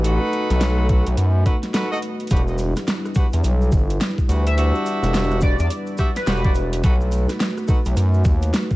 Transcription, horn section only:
0.05 D#4 F#4 A4 B4
0.89 D#4 F#4 A4 B4
1.46 D#4 F#4 A4 B4
1.74 D#4 F#4 A4 B4
1.92 D#4 F#4 A4 D#5
2.31 D4 F#4 G4 B4
3.16 D4 F#4 G4 B4
4.29 D4 F#4 G4 B4
4.57 D4 F#4 G4 E5
5.42 D4 F#4 G4 B4
5.99 D4 F#4 G4 E5
6.27 D4 F#4 G4 B4
6.44 D4 F#4 G4 D5
6.84 D#4 F#4 A4 B4
7.68 D#4 F#4 A4 B4

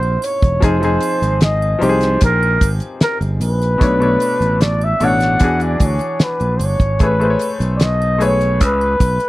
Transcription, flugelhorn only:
Already playing: C5
0.24 C#5
0.64 C5
1.43 D#5
1.83 C5
2.24 A#4
3.02 A#4
3.43 B4
4.62 D5
4.84 E5
5.04 F#5
5.63 D5
5.85 C#5
6.23 B4
6.57 C5
6.64 C#5
7.04 B4
7.76 D5
7.83 D#5
8.24 C#5
8.64 B4

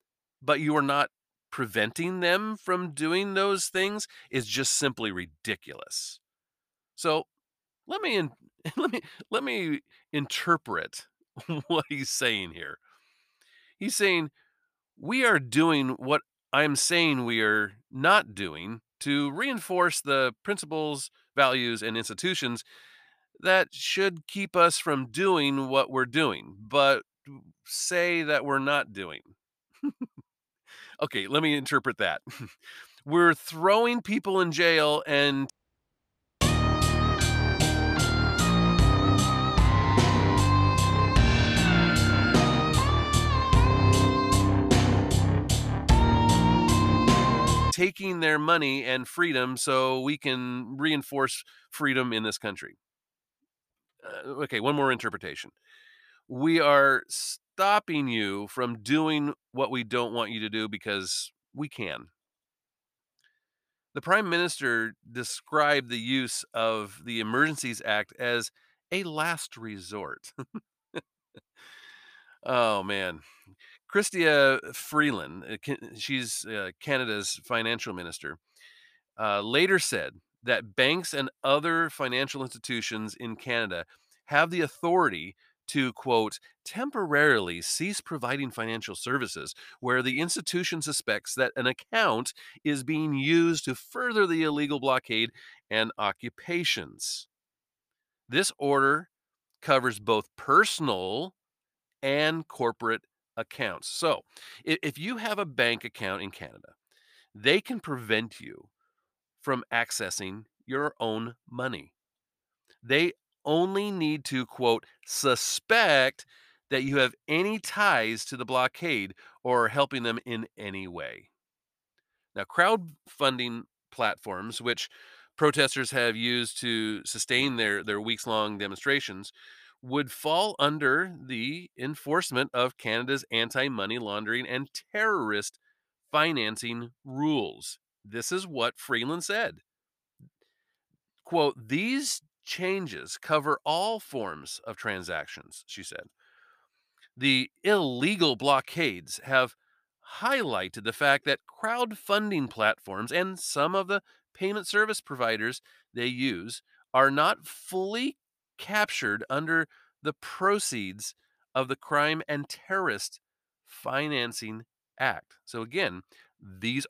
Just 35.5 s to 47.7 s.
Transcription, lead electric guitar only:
36.42 D#5
37.19 G5
37.98 F5
38.40 D#5
39.58 A#4 D5
40.00 C5
40.14 A4
40.40 C5
41.18 G5
41.58 F5
42.36 D#5
42.78 D5
43.36 C5
43.56 C5
45.90 A#4
46.68 C5

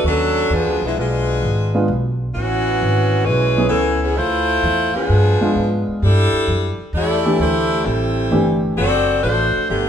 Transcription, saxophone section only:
0.07 F#3 C#4 D4 A4
0.53 F3 B3 D4 G#4
0.86 G#3 B3 D4 E4
0.99 G#3 B3 D4 F4
2.35 E3 B3 C#4 F#4
3.25 G#3 C#4 E4 B4
3.69 E3 B3 C#4 A4
4.01 E3 B3 C#4 G#4
4.17 A3 E4 F4 C5
4.94 F3 B3 D4 G#4
6.04 G3 D4 E4 A4
6.95 A3 E4 G4 D5
7.41 A3 E4 G4 C5
7.85 G3 C4 E4 A4
8.75 C4 F#4 A4 D5
9.22 A3 D4 F#4 C5
9.70 D3 A3 B3 G4

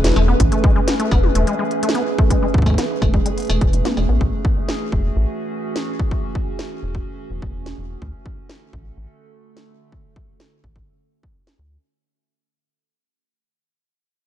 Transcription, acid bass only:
0.16 A3
0.28 B3
0.52 A3
0.64 G#3
0.76 G#3
1.00 A3
1.12 B3
1.35 A3
1.47 G#3
1.59 G#3
1.83 A3
1.95 B3
2.18 A3
2.30 G#3
2.42 G#3
2.66 A3
2.78 B3
3.02 A3
3.14 G#3
3.26 G#3
3.50 A3
3.61 G#3
3.85 B3
3.97 G#3
4.09 B3

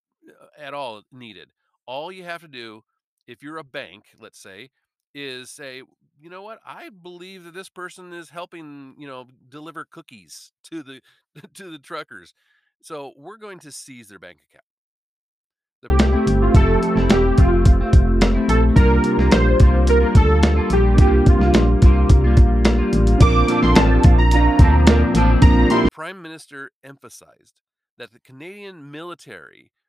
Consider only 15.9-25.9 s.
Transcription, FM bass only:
Already playing: C2
16.27 G1
16.55 F1
16.96 F1
17.09 E1
17.38 F1
17.93 F1
18.48 A#1
18.77 C2
19.18 C2
19.33 A#1
19.60 C2
20.15 D2
20.70 A#1
20.98 C2
21.39 C2
21.53 A#1
21.83 C2
22.10 C2
22.38 A#1
22.93 A1
23.21 A#1
23.63 A#1
23.76 A1
24.05 A#1
24.59 D2
25.14 A1
25.42 A#1
25.84 A#1

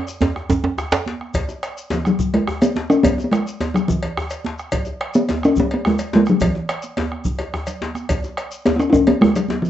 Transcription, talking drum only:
1.94 E3
2.07 F#3
2.34 G#3
2.62 B3
2.90 C#4
3.03 B3
3.24 B3
3.31 G#3
3.74 F#3
3.88 E3
5.15 B3
5.45 C#4
5.60 B3
5.74 B3
5.87 G#3
6.15 G#3
6.30 F#3
6.43 E3
8.66 B3
8.76 C#4 E4
8.90 C#4 E4
9.08 B3
9.21 G#3
9.36 F#3
9.62 E3

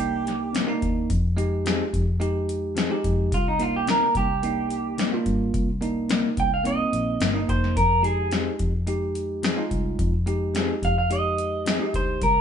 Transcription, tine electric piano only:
Already playing: A#3
0.00 D4 D#4
0.67 A#3 D4 D#4
1.37 G#3 D#4 G4
2.20 G#3 D#4 G4
2.90 G#3 D#4 G4
3.59 A#3 D4 D#4
4.42 A#3 D4 D#4
5.12 A#3 D4 F4
5.81 A#3 D4 D#4
6.64 A#3 C4 D#4
7.33 A#3 D4 D#4
8.02 G#3 D#4 G4
8.87 G#3 D#4 G4
9.56 G#3 D#4 F4
10.26 G#3 D#4 G4
11.10 G#3 D#4 G4
11.79 G#3 D#4 G4

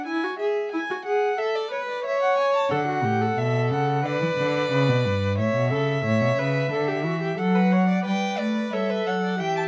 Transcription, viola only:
0.07 E4
0.24 F#4
0.40 G#4
0.73 E4
0.90 F#4
1.06 G#4
1.39 A4
1.72 B4
2.05 C#5
2.71 A4
2.88 F#4
3.04 G4
3.21 A4
4.05 B4
5.38 C#5
5.72 A4
6.05 C#5
6.39 B4
6.72 A4
6.88 G4
7.04 F#4
7.22 G4
7.38 A4
7.55 B4
7.72 C#5
7.89 D5
8.05 B4
8.73 A4
9.40 G4

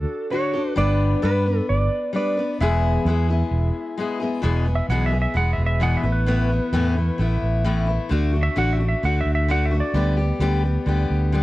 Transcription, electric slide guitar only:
Already playing: A4
0.31 C#5
0.78 D5
1.23 B4
1.69 D5
2.16 D5
2.61 E5
4.75 E5
4.90 F#5
5.06 E5
5.22 E5
5.37 F#5
5.53 E5
5.66 E5
5.83 F#5
5.97 E5
6.12 B4
8.43 E5
8.58 F#5
8.73 E5
8.89 E5
9.05 F#5
9.21 E5
9.35 E5
9.51 F#5
9.65 E5
9.80 D5

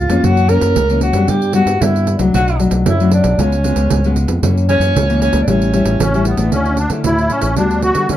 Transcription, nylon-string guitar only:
Already playing: G#2
0.09 E3 A#3 C#4
0.24 F#2
0.49 E3 A#3 C#4
0.77 C#3
0.90 E3 A#3 C#4
1.14 G3 B3 D4
1.30 G2
1.55 G3 B3 D4
1.81 D3 G3 B3 D4
2.19 F#3 A3 D4
2.34 B2
2.59 F#3 A3 D4
2.87 F#2
3.01 F#3 A3 D4
3.39 C#3 G#3 B3 F4
3.64 G#3 B3 F4
3.91 G#2
4.05 G#3 B3 F4
4.43 F#2 E3 A#3 C#4
4.69 E3 A#3 C#4
4.95 C#3
5.10 E3 A#3 C#4
5.48 A2 G3 C#4 E4
5.74 G3 C#4 E4
6.01 E3
6.14 G3 C#4 E4
6.38 A3 D4 E4
6.53 D3
6.91 A3 D4 E4
7.05 A2
7.30 A3 D4 E4
7.57 D3 G3 B3 F#4
7.95 G3 B3 F#4
8.10 D3

